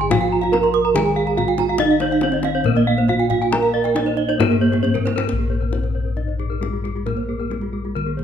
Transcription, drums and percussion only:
0.01 kendang slap soft
0.11 kendang high medium
0.11 kendang low loud
0.43 kendang slap soft
0.53 kendang high medium
0.64 kendang slap soft
0.96 kendang high medium
0.96 kendang low medium
1.06 kendang slap soft
1.38 kendang low medium
1.58 kendang high soft
1.58 kendang low soft
1.68 kendang slap soft
1.78 kendang high soft
1.78 kendang low medium
2.00 kendang high medium
2.11 kendang slap soft
2.21 kendang high medium
2.32 kendang slap soft
2.43 kendang high medium
2.64 kendang low medium
2.75 kendang slap soft
3.08 kendang low medium
3.31 kendang low medium
3.42 kendang slap soft
3.53 kendang high medium
3.53 kendang low medium
3.64 kendang slap soft
3.85 kendang slap soft
3.96 kendang high medium
4.08 kendang slap soft
4.29 kendang slap soft
4.40 kendang high medium
4.40 kendang low medium
4.52 kendang slap soft
4.73 kendang slap soft
4.84 kendang low soft
4.95 kendang low medium
5.07 kendang high medium
5.18 kendang high medium
5.29 kendang low soft
5.40 kendang slap soft
5.62 kendang slap soft
5.73 kendang high soft
5.84 kendang slap soft
6.17 kendang low soft
6.29 kendang slap soft
6.39 kendang low soft
6.52 kendang slap soft
6.63 kendang high soft
6.63 kendang low soft
6.85 kendang high soft
6.97 kendang slap soft
7.07 kendang low soft
7.17 kendang slap soft
7.40 kendang slap soft
7.51 kendang high soft
7.61 kendang slap soft
7.96 kendang low soft
8.07 kendang slap soft
8.19 kendang low soft

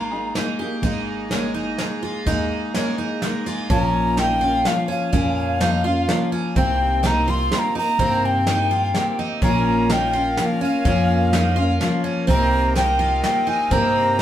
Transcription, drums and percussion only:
0.35 snare medium
0.35 ride soft
0.83 kick medium
0.83 ride soft
1.31 snare medium
1.31 ride soft
1.78 snare medium
1.78 ride soft
2.27 kick medium
2.27 ride soft
2.74 snare medium
2.74 ride soft
3.22 snare medium
3.22 ride soft
3.46 ride soft
3.70 kick medium
3.70 closed hi-hat soft
4.17 snare medium
4.17 closed hi-hat medium
4.65 snare medium
4.65 closed hi-hat medium
5.13 kick medium
5.13 closed hi-hat medium
5.61 snare medium
5.61 closed hi-hat medium
6.09 snare medium
6.09 closed hi-hat medium
6.56 kick medium
6.56 closed hi-hat medium
7.04 snare medium
7.04 closed hi-hat soft
7.52 snare medium
7.52 closed hi-hat soft
7.99 kick medium
7.99 closed hi-hat medium
8.47 snare medium
8.47 closed hi-hat medium
8.94 snare medium
8.94 closed hi-hat medium
9.41 kick loud
9.41 closed hi-hat medium
9.89 snare medium
9.89 closed hi-hat medium
10.37 snare medium
10.37 closed hi-hat medium
10.85 kick loud
10.85 closed hi-hat medium
11.33 snare medium
11.33 closed hi-hat medium
11.81 snare medium
11.81 closed hi-hat medium
12.28 kick medium
12.28 closed hi-hat medium
12.76 snare medium
12.76 closed hi-hat medium
13.24 snare medium
13.24 closed hi-hat medium
13.71 kick medium
13.71 closed hi-hat medium

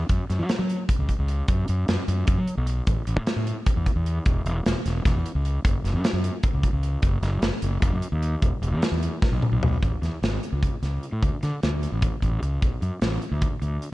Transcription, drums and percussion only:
0.09 kick loud
0.09 closed hi-hat medium
0.30 snare soft
0.30 closed hi-hat medium
0.49 snare loud
0.49 closed hi-hat medium
0.70 closed hi-hat medium
0.89 kick loud
0.89 closed hi-hat loud
1.09 kick medium
1.09 closed hi-hat medium
1.28 closed hi-hat medium
1.48 kick loud
1.48 closed hi-hat medium
1.68 closed hi-hat medium
1.88 snare loud
1.88 closed hi-hat medium
2.08 closed hi-hat medium
2.27 kick loud
2.27 closed hi-hat loud
2.47 closed hi-hat medium
2.67 closed hi-hat medium
2.87 kick loud
2.87 closed hi-hat medium
3.07 closed hi-hat medium
3.27 snare loud
3.27 closed hi-hat medium
3.47 closed hi-hat medium
3.66 kick loud
3.66 closed hi-hat medium
3.86 kick medium
3.86 closed hi-hat medium
4.06 closed hi-hat medium
4.26 kick loud
4.26 closed hi-hat medium
4.46 closed hi-hat medium
4.66 snare loud
4.66 closed hi-hat medium
4.86 snare soft
4.86 closed hi-hat medium
5.05 kick loud
5.05 snare soft
5.05 closed hi-hat medium
5.26 closed hi-hat medium
5.45 closed hi-hat medium
5.65 kick loud
5.65 closed hi-hat medium
5.85 snare soft
5.85 closed hi-hat medium
6.04 snare loud
6.04 closed hi-hat medium
6.24 closed hi-hat medium
6.43 kick loud
6.43 closed hi-hat medium
6.63 kick medium
6.63 closed hi-hat medium
6.83 closed hi-hat medium
7.02 kick loud
7.02 closed hi-hat medium
7.23 snare soft
7.23 closed hi-hat medium
7.42 snare loud
7.42 closed hi-hat medium
7.62 closed hi-hat medium
7.82 kick loud
7.82 closed hi-hat loud
8.02 closed hi-hat medium
8.22 closed hi-hat medium
8.42 kick loud
8.42 closed hi-hat medium
8.63 closed hi-hat medium
8.82 snare loud
8.82 closed hi-hat loud
9.03 closed hi-hat medium
9.22 kick loud
9.22 snare medium
9.42 mid tom medium
9.63 floor tom loud
9.83 kick loud
9.83 closed hi-hat medium
10.03 snare soft
10.03 closed hi-hat medium
10.23 snare loud
10.23 closed hi-hat medium
10.43 closed hi-hat medium
10.63 kick loud
10.63 closed hi-hat medium
10.83 snare soft
10.83 closed hi-hat medium
11.03 closed hi-hat medium
11.23 kick medium
11.23 closed hi-hat medium
11.43 snare soft
11.43 closed hi-hat medium
11.63 snare loud
11.63 closed hi-hat medium
11.83 closed hi-hat medium
12.02 kick loud
12.02 closed hi-hat medium
12.22 kick medium
12.22 closed hi-hat medium
12.43 closed hi-hat medium
12.62 kick medium
12.62 closed hi-hat medium
12.82 closed hi-hat medium
13.02 snare loud
13.02 closed hi-hat medium
13.22 closed hi-hat medium
13.41 kick loud
13.41 closed hi-hat medium
13.62 closed hi-hat medium
13.82 closed hi-hat medium

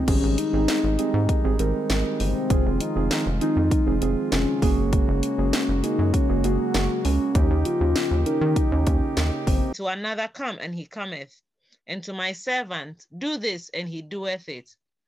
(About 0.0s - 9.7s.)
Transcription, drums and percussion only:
0.08 kick loud
0.08 closed hi-hat medium
0.08 crash loud
0.38 closed hi-hat medium
0.68 snare loud
0.68 closed hi-hat medium
0.99 closed hi-hat medium
1.29 kick medium
1.29 closed hi-hat medium
1.59 closed hi-hat medium
1.90 snare loud
1.90 closed hi-hat medium
2.20 open hi-hat medium
2.50 kick loud
2.50 closed hi-hat medium
2.80 closed hi-hat medium
3.11 snare loud
3.11 closed hi-hat medium
3.41 closed hi-hat medium
3.71 kick medium
3.71 closed hi-hat medium
4.02 closed hi-hat medium
4.32 snare loud
4.32 closed hi-hat medium
4.62 kick medium
4.62 open hi-hat medium
4.93 kick loud
4.93 closed hi-hat medium
5.23 closed hi-hat medium
5.53 snare loud
5.53 closed hi-hat medium
5.84 closed hi-hat medium
6.14 kick medium
6.14 closed hi-hat medium
6.44 closed hi-hat medium
6.74 snare loud
6.74 closed hi-hat medium
7.05 open hi-hat medium
7.35 kick loud
7.35 closed hi-hat medium
7.65 closed hi-hat medium
7.96 snare loud
7.96 closed hi-hat medium
8.26 closed hi-hat medium
8.56 kick medium
8.56 closed hi-hat medium
8.87 kick medium
8.87 closed hi-hat medium
9.17 snare loud
9.17 closed hi-hat medium
9.47 kick medium
9.47 open hi-hat medium

